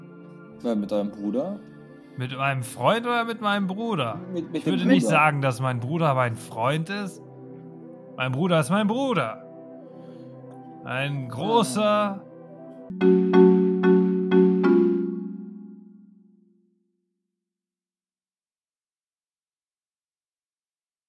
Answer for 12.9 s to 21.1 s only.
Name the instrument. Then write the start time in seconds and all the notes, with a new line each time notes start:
marimba
13.01 F#3 A3 C#4 F#4
13.33 F#3 A3 C#4 F#4
13.83 F#3 A3 C#4 F#4
14.31 F#3 A3 C#4 F#4
14.64 G#3 B3 C#4 F4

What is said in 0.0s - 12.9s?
Äh, mit eurem Bruder? Mit meinem Freund oder mit meinem Bruder? Mit, mit Ich würde Bruder. nicht sagen, dass mein Bruder mein Freund ist. Mein Bruder ist mein Bruder. Ein großer,